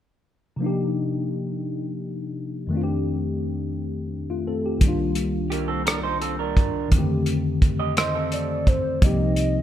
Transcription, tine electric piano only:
0.56 2.65 C3 medium
0.56 2.66 F3 soft
0.60 2.67 A#3 soft
0.60 2.68 D4 medium
0.60 2.69 D#4 soft
0.66 2.70 G4 medium
2.67 4.75 F2 medium
2.67 4.76 D#3 medium
2.67 4.08 A3 medium
2.73 4.09 C4 soft
2.73 4.10 D4 soft
2.73 2.80 F4 soft
2.83 4.15 G4 medium
4.30 4.46 A3 soft
4.30 4.46 F4 soft
4.47 4.64 C4 soft
4.47 4.63 A4 soft
4.66 4.98 G4 soft
4.78 6.86 C2 medium
4.78 6.87 D#3 medium
4.82 6.88 G3 medium
4.82 6.89 A#3 medium
4.82 6.90 D4 medium
4.88 6.91 F4 medium
6.88 8.96 F2 medium
6.88 8.97 D#3 medium
6.92 9.00 D3 medium
6.92 6.98 G#3 soft
6.92 8.99 C4 medium
6.98 9.02 A3 medium
6.98 9.01 G4 medium
9.01 9.62 F3 medium
9.01 9.62 A#3 medium
9.01 9.62 C4 medium
9.01 9.62 D#4 medium
9.06 9.62 G4 medium

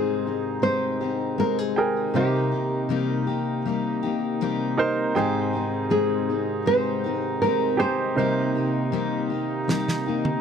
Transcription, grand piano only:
0.00 0.21 G#2 soft
0.00 0.56 G#4 medium
0.00 0.56 C5 medium
0.00 0.55 G5 medium
1.76 2.13 G#4 medium
1.76 2.14 A#4 medium
1.76 2.13 G5 medium
2.14 3.24 C3 soft
2.14 3.58 D#4 medium
2.14 3.58 A#4 soft
2.14 3.58 C5 medium
4.77 5.14 D#4 medium
4.77 5.14 A#4 medium
4.77 5.14 C5 medium
5.15 6.25 G#2 medium
5.15 6.59 G#4 medium
5.15 6.59 C5 medium
5.15 6.58 G5 medium
7.77 8.14 G4 medium
7.77 8.15 G#4 medium
7.77 8.15 C5 medium
8.15 9.26 C3 soft
8.15 9.60 D#4 soft
8.15 9.60 A#4 soft
8.15 9.61 C5 medium

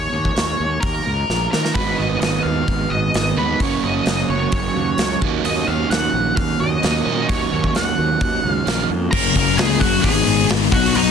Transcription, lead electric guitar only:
0.00 0.78 C#5 medium
0.81 1.50 A#4 medium
1.52 1.74 A#4 medium
1.75 1.99 B4 medium
1.98 2.19 D#5 medium
2.20 2.43 D#5 medium
2.43 2.91 F5 medium
2.90 3.34 D#5 medium
3.38 3.62 B4 medium
3.61 3.84 C#5 medium
3.84 4.30 D#5 medium
4.30 5.18 C#5 medium
5.45 5.69 D#5 medium
5.67 5.90 F5 medium
5.90 6.36 F#5 medium
6.36 6.58 F5 medium
6.60 7.28 D#5 medium
7.29 7.72 C#5 medium
7.76 8.49 F#5 medium
8.49 8.87 F5 medium
9.11 9.55 A#4 medium
9.11 9.59 A#5 loud
9.57 9.80 G#4 medium
9.57 9.80 G#5 medium
9.80 10.03 F#4 medium
9.80 10.02 F#5 medium
10.02 10.47 G#4 medium
10.02 10.45 G#5 medium
10.72 10.94 F#4 medium
10.72 10.97 F#5 loud
10.96 11.11 D#4 medium
10.96 11.11 D#5 loud

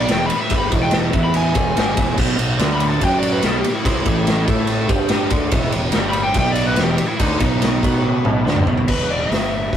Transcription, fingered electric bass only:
0.09 0.29 E1 medium
0.51 0.71 G1 loud
0.72 1.11 E1 loud
1.14 1.53 E2 loud
1.55 1.75 E1 medium
1.78 1.97 G1 medium
1.97 2.17 E1 medium
2.18 2.37 B1 loud
2.38 2.58 B1 medium
2.59 2.98 D2 loud
3.02 3.41 F#2 medium
3.42 3.62 B1 medium
3.85 4.04 C2 loud
4.06 4.45 A1 loud
4.48 4.87 A2 loud
4.89 5.28 G2 medium
5.31 5.51 D2 loud
5.52 5.72 E1 loud
5.76 5.94 E1 loud
5.96 6.34 G1 loud
6.35 6.75 B1 loud
6.78 6.97 E1 loud
7.20 7.39 D2 loud
7.41 7.80 B1 loud
7.83 8.22 B2 loud
8.25 8.44 B1 medium
8.46 8.66 D2 loud
8.66 8.86 B1 loud
8.89 9.08 E1 medium
9.09 9.28 E1 medium
9.29 9.69 G1 medium
9.73 9.76 B1 medium

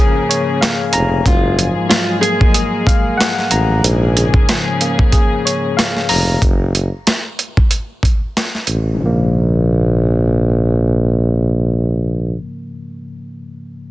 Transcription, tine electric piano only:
0.00 1.26 G#2 medium
0.00 1.26 C#3 medium
0.00 1.26 F3 medium
0.00 1.26 A#3 medium
0.00 1.26 G#4 loud
0.29 1.26 C#5 medium
0.61 1.26 F5 medium
0.93 1.26 A#5 loud
1.28 3.84 G#2 loud
1.58 3.84 F3 medium
1.90 3.83 F#3 medium
2.23 3.84 A#3 medium
2.54 3.84 G#4 loud
2.87 3.84 F5 loud
3.18 3.83 F#5 loud
3.51 3.84 A#5 medium
3.85 6.42 G#2 medium
4.16 6.42 C#3 medium
4.49 6.42 F3 medium
4.81 6.42 A#3 medium
5.12 6.42 G#4 loud
5.45 6.42 C#5 medium
5.77 6.42 F5 medium
6.09 6.42 A#5 loud
8.94 12.56 G#2 medium
8.94 12.60 C#3 medium
9.02 12.64 F3 medium
9.06 12.68 A#3 medium

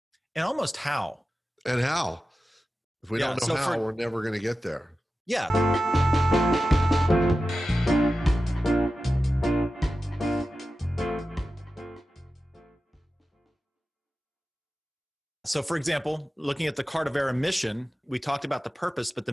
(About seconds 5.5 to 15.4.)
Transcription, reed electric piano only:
5.54 5.73 F4 medium
5.54 5.73 A4 medium
5.54 5.73 C5 medium
5.54 5.73 F5 loud
6.31 6.51 F4 loud
6.31 6.51 A4 medium
6.31 6.51 C5 medium
6.31 6.52 F5 loud
6.91 6.98 C5 soft
6.91 6.98 F5 soft
7.09 7.28 F4 medium
7.09 7.29 A4 medium
7.09 7.29 C5 medium
7.09 7.29 F5 loud
7.86 8.06 F4 loud
7.86 8.06 A#4 medium
7.86 8.07 D5 medium
7.86 8.07 F5 medium
8.64 8.84 F4 medium
8.64 8.84 A#4 medium
8.64 8.84 D5 medium
8.64 8.85 F5 medium
9.42 9.62 F4 medium
9.42 9.62 A#4 loud
9.42 9.62 D5 medium
9.42 9.62 F5 loud
10.20 10.40 F4 loud
10.20 10.40 A#4 medium
10.20 10.40 D5 medium
10.20 10.40 F5 loud
10.98 11.17 F4 medium
10.98 11.18 A4 medium
10.98 11.18 C5 medium
10.98 11.18 F5 loud
11.76 11.96 F4 medium
11.76 11.96 A4 medium
11.76 11.96 C5 medium
11.76 11.96 F5 medium
12.54 12.73 F4 medium
12.54 12.73 A4 medium
12.54 12.74 C5 medium
12.54 12.74 F5 loud
13.12 13.20 C5 soft
13.12 13.20 F5 soft
13.32 13.51 F4 medium
13.32 13.51 A4 medium
13.32 13.52 C5 medium
13.32 13.52 F5 loud

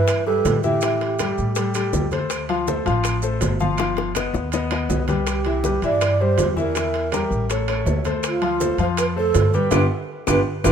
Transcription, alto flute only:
0.00 0.24 B4 loud
0.26 0.61 A4 loud
0.64 1.71 G4 medium
5.30 5.81 G4 medium
5.84 6.23 D5 loud
6.21 6.58 C5 loud
6.59 7.46 A#4 medium
8.27 8.77 F4 loud
8.82 8.88 C5 medium
9.00 9.06 B4 loud
9.19 9.56 A4 loud
9.55 9.72 B4 loud
9.73 9.84 B4 medium
10.29 10.40 B4 medium
10.65 10.72 B4 medium

